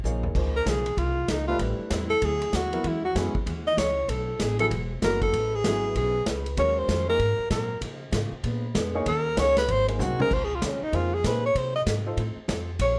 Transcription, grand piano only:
0.05 0.34 A#3 soft
0.05 0.35 D#4 soft
0.05 0.35 G#4 medium
0.05 0.36 C#5 medium
0.36 0.82 A#3 medium
0.36 0.83 D#4 soft
0.36 0.83 G#4 soft
0.36 0.83 C5 medium
1.48 1.58 A3 medium
1.48 1.59 D4 medium
1.48 1.59 G4 medium
1.48 1.59 B4 medium
1.60 2.07 A3 medium
1.60 2.07 D4 medium
1.60 2.07 G4 soft
1.60 2.07 B4 medium
2.73 2.83 F#3 medium
2.73 2.83 B3 medium
2.73 2.84 E4 medium
2.73 2.84 A#4 medium
3.16 3.33 F#3 medium
3.16 3.33 B3 medium
3.16 3.33 E4 medium
3.16 3.34 G#4 medium
4.59 4.70 F#3 medium
4.59 4.70 B3 medium
4.59 4.70 E4 medium
4.59 4.70 G#4 medium
5.02 5.33 F#3 medium
5.02 5.33 B3 soft
5.02 5.34 E4 soft
5.02 5.34 F#4 medium
5.64 6.11 F#3 medium
5.64 6.11 B3 soft
5.64 6.12 E4 medium
5.64 6.12 G#4 medium
6.58 7.04 G#3 medium
6.58 7.05 C#4 medium
6.58 7.05 F#4 medium
6.58 7.05 A#4 medium
7.08 7.19 A#3 medium
7.08 7.19 D#4 medium
7.08 7.19 G#4 medium
7.08 7.19 A#4 medium
8.94 9.05 A#3 medium
8.94 9.06 D#4 medium
8.94 9.06 G#4 medium
8.94 9.06 C#5 medium
9.37 9.55 A#3 medium
9.37 9.55 D#4 medium
9.37 9.56 G#4 medium
9.37 9.55 C#5 medium
9.88 10.17 A#3 medium
9.88 10.17 D#4 medium
9.88 10.18 G#4 medium
9.88 10.18 C5 medium
10.20 10.30 C#3 medium
10.20 10.30 A#3 medium
10.20 10.30 D#4 medium
10.20 10.31 G#4 medium
10.20 10.31 C5 medium
10.93 11.10 A#3 medium
10.93 11.11 D#4 medium
10.93 11.11 G#4 medium
10.93 11.11 C5 medium
11.25 11.42 A#3 medium
11.25 11.42 D#4 medium
11.25 11.42 G#4 soft
11.25 11.43 C5 medium
12.06 12.17 D#4 medium
12.06 12.17 F4 medium
12.06 12.17 A4 medium
12.06 12.17 C5 medium

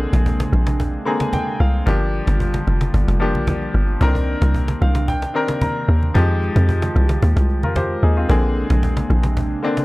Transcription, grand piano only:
0.00 0.58 D3 medium
0.00 0.58 A#3 medium
0.00 0.59 C4 medium
0.00 0.59 G#4 loud
1.05 1.71 D3 medium
1.05 1.71 A#3 medium
1.05 1.71 C4 medium
1.05 1.72 G#4 medium
1.05 1.19 A#5 medium
1.21 1.32 G#5 medium
1.33 1.58 G5 medium
1.60 1.85 F5 medium
1.86 2.72 F3 medium
1.86 2.73 A#3 medium
1.86 2.73 D4 medium
1.86 2.73 G4 loud
3.20 3.85 F3 medium
3.20 3.85 A#3 medium
3.20 3.86 D4 medium
3.20 3.86 G4 medium
4.00 4.07 D3 medium
4.00 4.87 C4 medium
4.00 4.87 D4 medium
4.00 4.88 A#4 loud
4.07 4.90 D#3 medium
4.82 5.06 F5 medium
5.08 5.58 G5 medium
5.34 5.99 D#3 medium
5.34 6.00 C4 medium
5.34 6.00 D4 medium
5.34 6.00 A#4 medium
5.62 6.12 A#5 medium
6.14 7.01 F3 medium
6.14 7.01 G#3 medium
6.14 7.01 D#4 medium
6.14 7.02 G4 loud
7.64 7.76 F4 medium
7.64 7.76 A#4 medium
7.76 8.02 G4 medium
7.76 8.02 C5 medium
8.03 8.16 D#4 medium
8.03 8.16 G#4 medium
8.17 8.29 C4 medium
8.17 8.42 F4 medium
8.29 9.15 D3 medium
8.29 9.15 A#3 medium
8.29 9.16 C4 medium
8.29 9.16 G#4 loud
9.62 9.84 D3 medium
9.62 9.84 A#3 medium
9.62 9.84 C4 medium
9.62 9.84 D4 medium

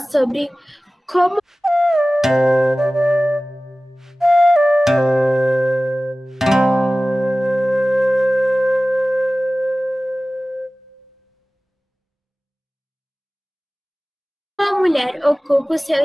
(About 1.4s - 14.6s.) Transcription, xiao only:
1.64 1.99 F5 medium
1.64 1.68 G5 medium
1.98 2.28 D5 medium
2.29 2.73 C5 medium
2.77 2.92 D5 medium
2.93 3.37 D5 medium
4.21 4.57 F5 medium
4.56 4.94 D5 medium
4.94 6.11 C5 medium
4.94 4.99 D5 medium
6.53 10.65 C5 medium

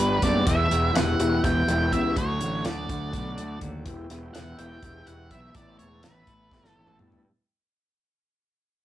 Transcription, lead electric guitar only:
0.00 0.25 B4 loud
0.23 0.47 D5 medium
0.47 0.92 E5 loud
0.96 1.41 F#5 loud
1.44 1.94 G5 loud
1.93 2.17 E5 medium
2.17 2.66 C#5 medium
2.66 3.58 D5 medium
4.34 4.58 F#5 loud
4.59 5.07 G5 loud
5.07 5.30 F#5 loud
5.31 5.55 E5 loud
5.56 5.78 D5 loud
5.79 6.04 C#5 medium
6.03 6.68 B4 medium
6.68 6.96 A4 medium

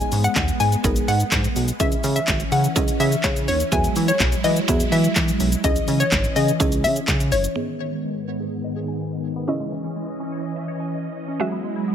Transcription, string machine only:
0.00 1.78 G#3 medium
0.00 1.78 B3 medium
1.80 3.70 E3 medium
1.80 3.70 C#4 medium
3.72 5.62 F#3 medium
3.72 5.62 G#3 medium
3.72 5.62 E4 medium
5.64 7.54 E3 medium
5.64 7.54 C#4 medium
5.64 7.54 D#5 loud
7.56 9.46 G#2 medium
7.56 9.46 D#3 medium
7.56 9.46 B3 medium
9.48 11.38 E3 medium
9.48 11.38 C#4 medium
9.48 11.38 D#5 medium
11.40 11.95 F#3 medium
11.40 11.95 G#3 medium
11.40 11.95 E4 medium

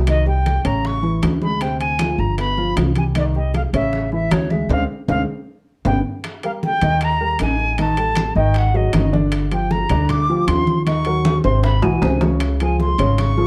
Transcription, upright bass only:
0.00 0.59 C2 medium
0.65 1.19 A1 medium
1.23 2.13 D2 medium
2.18 2.73 G1 medium
2.76 3.67 C2 medium
3.73 4.28 A1 medium
4.32 4.68 D2 medium
4.69 4.84 D2 loud
5.08 5.23 D2 medium
5.85 6.00 G1 medium
6.82 7.36 D#2 medium
7.40 8.30 A1 medium
8.35 8.90 G#1 medium
8.93 9.84 G1 medium
9.90 10.44 D2 medium
10.48 11.38 D#2 medium
11.44 11.80 G#1 medium
11.82 12.01 B1 medium
12.02 12.93 C#2 medium
12.99 13.46 G#1 medium

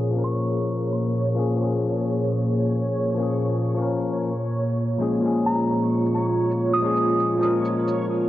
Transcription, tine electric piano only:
0.00 0.11 A#3 medium
0.00 0.12 C#4 medium
0.00 0.13 G#4 medium
0.10 1.33 F3 medium
0.10 1.34 A#3 medium
0.15 1.35 C#4 medium
0.15 1.37 A#4 medium
1.35 1.54 F3 medium
1.35 1.57 A#3 medium
1.35 1.58 C#4 medium
1.39 1.59 G#4 loud
1.56 3.13 F3 medium
1.56 3.16 A#3 medium
1.61 3.17 C#4 medium
1.61 3.19 G#4 medium
3.15 3.73 F3 medium
3.15 3.74 A#3 medium
3.20 3.75 C#4 medium
3.20 3.77 G#4 medium
3.74 4.29 F3 medium
3.74 4.31 A#3 medium
3.79 4.32 C#4 medium
3.79 4.33 A#4 medium
4.98 5.19 A#2 medium
4.98 5.21 F3 medium
4.98 5.21 G#3 medium
4.98 5.22 C#4 medium
4.98 5.22 G#4 medium
5.20 6.77 A#2 medium
5.20 6.79 F3 medium
5.20 6.81 G#3 medium
5.26 6.82 C#4 medium
5.26 6.83 G#4 medium
6.78 7.36 A#2 medium
6.78 7.38 F3 medium
6.78 7.38 G#3 medium
6.84 7.39 C#4 medium
6.84 7.40 G#4 medium
7.37 8.29 A#2 medium
7.37 8.29 F3 medium
7.37 8.29 G#3 medium
7.43 8.29 C#4 medium
7.43 8.29 A#4 medium

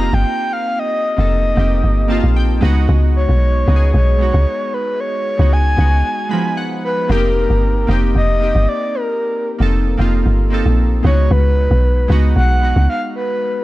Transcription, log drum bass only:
0.00 0.11 F1 loud
0.13 0.25 G1 loud
1.18 1.55 F1 loud
1.57 1.82 F1 loud
1.84 2.21 G1 medium
2.24 2.60 A#1 medium
2.63 2.87 C#2 loud
2.89 3.27 C#2 loud
3.29 3.66 B1 medium
3.68 3.93 C#2 loud
3.94 4.32 B1 loud
4.34 4.46 C#2 loud
5.39 5.76 C#2 loud
5.78 6.03 C#2 loud
7.10 7.48 F1 loud
7.50 7.87 G1 medium
7.89 8.14 F1 loud
8.15 8.53 F1 loud
8.55 8.67 G1 medium
9.60 9.97 F1 loud
9.99 10.24 F1 loud
10.26 10.63 G1 medium
10.66 11.02 A#1 medium
11.05 11.29 C#2 loud
11.31 11.69 C#2 loud
11.71 12.08 B1 loud
12.10 12.35 C#2 loud
12.36 12.74 B1 medium
12.76 12.88 C#2 medium

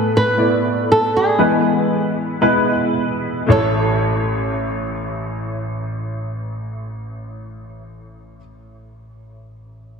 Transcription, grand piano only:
0.00 0.84 A2 medium
0.00 0.33 A3 medium
0.00 0.33 B3 medium
0.00 0.33 E4 medium
0.00 0.33 B4 medium
0.37 1.33 A3 medium
0.37 1.34 B3 medium
0.37 1.34 E4 medium
0.37 1.34 D5 medium
1.38 2.92 E3 medium
1.38 2.37 G#3 medium
1.38 2.37 B3 medium
1.38 2.37 E4 medium
1.38 2.38 B4 medium
2.41 3.43 G#3 medium
2.41 3.43 B3 medium
2.41 3.43 E4 medium
2.41 3.43 B4 medium
3.46 8.37 A1 medium
3.46 8.35 A3 medium
3.46 8.37 E4 medium
3.46 8.39 C#5 medium

